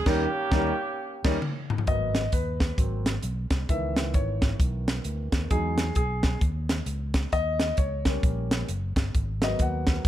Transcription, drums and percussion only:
0.06 kick loud
0.06 snare loud
0.06 crash medium
0.52 kick loud
0.52 snare loud
1.25 kick loud
1.25 snare loud
1.25 crash medium
1.42 mid tom medium
1.70 floor tom loud
1.78 floor tom loud
1.87 kick medium
1.87 closed hi-hat medium
2.15 snare loud
2.15 closed hi-hat medium
2.32 kick medium
2.32 closed hi-hat medium
2.60 kick medium
2.60 snare medium
2.60 closed hi-hat soft
2.78 kick medium
2.78 closed hi-hat medium
3.06 snare loud
3.06 closed hi-hat medium
3.23 closed hi-hat medium
3.50 kick medium
3.50 snare loud
3.50 closed hi-hat medium
3.69 kick medium
3.69 closed hi-hat medium
3.96 snare loud
3.96 closed hi-hat medium
4.14 kick medium
4.14 closed hi-hat medium
4.42 kick medium
4.42 snare medium
4.42 closed hi-hat soft
4.60 kick loud
4.60 closed hi-hat medium
4.88 snare loud
4.88 closed hi-hat medium
5.04 closed hi-hat medium
5.32 kick medium
5.32 snare loud
5.32 closed hi-hat medium
5.51 kick medium
5.51 closed hi-hat medium
5.78 snare loud
5.78 closed hi-hat medium
5.95 kick medium
5.95 closed hi-hat medium
6.23 kick medium
6.23 snare loud
6.23 closed hi-hat soft
6.41 kick loud
6.41 closed hi-hat medium
6.69 snare loud
6.69 closed hi-hat medium
6.86 closed hi-hat medium
7.14 kick medium
7.14 snare loud
7.14 closed hi-hat medium
7.32 kick medium
7.32 closed hi-hat medium
7.60 snare loud
7.60 closed hi-hat medium
7.77 kick medium
7.77 closed hi-hat medium
8.05 kick medium
8.05 snare loud
8.05 closed hi-hat soft
8.23 kick loud
8.23 closed hi-hat medium
8.51 snare loud
8.51 closed hi-hat medium
8.68 closed hi-hat medium
8.96 kick loud
8.96 snare loud
8.96 closed hi-hat medium
9.15 kick medium
9.15 closed hi-hat medium
9.42 snare loud
9.42 closed hi-hat medium
9.59 kick medium
9.59 closed hi-hat medium
9.87 kick medium
9.87 snare loud
9.87 closed hi-hat soft
10.05 kick loud

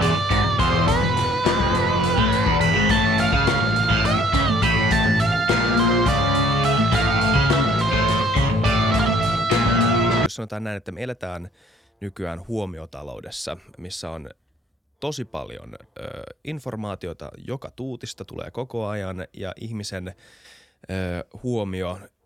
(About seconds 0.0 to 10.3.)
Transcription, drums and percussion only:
0.02 closed hi-hat loud
0.30 kick medium
0.30 closed hi-hat medium
0.59 kick loud
0.59 closed hi-hat medium
0.88 kick loud
0.88 closed hi-hat medium
1.17 snare soft
1.17 closed hi-hat medium
1.46 snare loud
1.46 closed hi-hat medium
1.60 kick loud
1.75 closed hi-hat medium
2.04 closed hi-hat medium
2.18 kick loud
2.32 closed hi-hat medium
2.46 kick loud
2.61 closed hi-hat medium
2.89 kick loud
2.89 closed hi-hat medium
3.18 closed hi-hat medium
3.32 kick loud
3.47 snare loud
3.47 closed hi-hat medium
3.76 closed hi-hat medium
3.90 kick loud
4.05 closed hi-hat medium
4.33 kick medium
4.33 closed hi-hat medium
4.62 kick loud
4.62 closed hi-hat medium
4.91 kick loud
4.91 closed hi-hat loud
5.20 closed hi-hat medium
5.49 snare loud
5.49 closed hi-hat medium
5.77 closed hi-hat medium
6.06 kick medium
6.06 closed hi-hat medium
6.35 closed hi-hat medium
6.64 closed hi-hat medium
6.92 kick loud
6.92 closed hi-hat medium
7.21 closed hi-hat medium
7.36 kick loud
7.50 snare loud
7.50 closed hi-hat medium
7.79 closed hi-hat medium
7.93 kick medium
8.08 snare soft
8.08 closed hi-hat medium
8.36 kick loud
8.36 closed hi-hat medium
8.65 kick loud
8.65 closed hi-hat medium
8.94 kick loud
8.94 closed hi-hat medium
9.23 closed hi-hat medium
9.51 snare loud
9.51 closed hi-hat loud
9.66 kick medium
9.81 closed hi-hat medium
10.10 snare medium

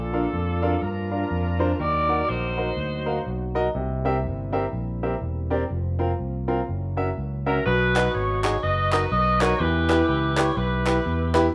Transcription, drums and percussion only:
7.96 clap loud
8.44 clap loud
8.93 clap loud
9.41 clap medium
9.90 clap medium
10.37 clap loud
10.87 clap loud
11.35 clap medium

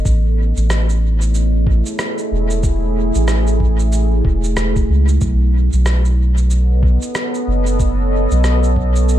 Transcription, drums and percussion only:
0.05 kick loud
0.05 shaker soft
0.57 shaker soft
0.70 cross-stick medium
0.70 shaker soft
0.89 shaker soft
1.21 shaker soft
1.34 shaker soft
1.67 kick loud
1.86 shaker soft
1.99 cross-stick medium
1.99 shaker medium
2.18 shaker soft
2.50 shaker soft
2.63 kick loud
2.63 shaker soft
3.15 shaker soft
3.28 cross-stick medium
3.28 shaker soft
3.47 shaker soft
3.60 kick medium
3.79 shaker soft
3.92 shaker soft
4.25 kick loud
4.44 shaker soft
4.57 cross-stick medium
4.57 shaker soft
4.76 kick loud
4.76 shaker soft
5.08 shaker soft
5.21 kick loud
5.21 shaker soft
5.73 shaker soft
5.86 cross-stick medium
5.86 shaker soft
6.05 shaker soft
6.37 shaker soft
6.50 shaker soft
6.83 kick medium
7.02 shaker soft
7.15 cross-stick medium
7.15 shaker soft
7.34 shaker soft
7.67 shaker soft
7.80 kick loud
7.80 shaker soft
8.31 shaker soft
8.44 cross-stick medium
8.44 shaker soft
8.63 shaker soft
8.76 kick medium
8.96 shaker soft
9.09 shaker soft

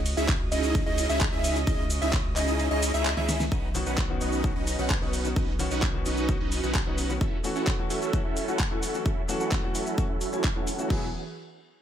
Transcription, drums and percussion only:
0.06 open hi-hat loud
0.06 ride medium
0.06 shaker medium
0.17 shaker soft
0.29 kick loud
0.29 clap loud
0.29 ride medium
0.29 shaker soft
0.52 open hi-hat loud
0.52 ride medium
0.52 shaker medium
0.63 shaker soft
0.75 kick loud
0.75 ride medium
0.75 shaker soft
0.98 open hi-hat loud
0.98 ride medium
0.98 shaker medium
1.09 shaker soft
1.21 kick loud
1.21 clap loud
1.21 ride medium
1.21 shaker soft
1.44 open hi-hat loud
1.44 ride medium
1.44 shaker medium
1.56 shaker soft
1.67 kick loud
1.67 ride medium
1.67 shaker soft
1.90 open hi-hat loud
1.90 ride medium
1.90 shaker medium
2.02 shaker soft
2.13 kick loud
2.13 clap loud
2.13 ride medium
2.13 shaker soft
2.36 clap medium
2.36 open hi-hat loud
2.36 ride medium
2.36 shaker medium
2.48 shaker soft
2.60 ride medium
2.60 shaker soft
2.83 open hi-hat loud
2.83 ride medium
2.83 shaker medium
2.94 shaker soft
3.05 clap loud
3.05 ride medium
3.05 shaker soft
3.17 snare medium
3.29 snare medium
3.29 open hi-hat loud
3.29 ride medium
3.29 shaker medium
3.40 snare medium
3.40 shaker soft
3.52 kick loud
3.52 shaker soft
3.75 open hi-hat loud
3.75 shaker medium
3.86 shaker soft
3.98 kick loud
3.98 clap loud
3.98 shaker soft
4.21 open hi-hat loud
4.21 shaker medium
4.33 shaker soft
4.44 kick loud
4.44 shaker soft
4.67 open hi-hat loud
4.67 shaker medium
4.79 shaker soft
4.90 kick loud
4.90 clap loud
4.90 shaker soft
5.13 open hi-hat loud
5.13 shaker medium
5.25 shaker soft
5.36 kick loud
5.36 shaker soft
5.59 open hi-hat loud
5.59 shaker medium
5.71 shaker soft
5.82 kick loud
5.82 clap loud
5.82 shaker soft
6.06 open hi-hat loud
6.06 shaker medium
6.17 shaker soft
6.29 kick loud
6.29 shaker soft
6.52 open hi-hat loud
6.52 shaker medium
6.63 shaker soft
6.75 kick loud
6.75 clap loud
6.75 shaker soft
6.98 open hi-hat loud
6.98 shaker medium
7.10 shaker soft
7.21 kick loud
7.21 shaker soft
7.44 open hi-hat loud
7.44 shaker medium
7.56 shaker soft
7.67 kick loud
7.67 clap loud
7.67 shaker soft
7.90 open hi-hat loud
7.90 shaker medium
8.02 shaker soft
8.13 kick loud
8.13 shaker soft
8.37 open hi-hat loud
8.37 shaker medium
8.48 shaker soft
8.59 kick loud
8.59 clap loud
8.59 shaker soft
8.83 open hi-hat loud
8.83 shaker medium
8.94 shaker soft
9.06 kick loud
9.06 shaker soft
9.29 open hi-hat loud
9.29 shaker medium
9.40 shaker soft
9.52 kick loud
9.52 clap loud
9.52 shaker soft
9.75 open hi-hat loud
9.75 shaker medium
9.86 shaker soft
9.98 kick loud
9.98 shaker soft
10.21 open hi-hat loud
10.21 shaker medium
10.33 shaker soft
10.44 kick loud
10.44 clap loud
10.44 shaker soft
10.67 open hi-hat loud
10.67 shaker medium
10.79 shaker soft
10.90 kick loud
10.90 crash medium

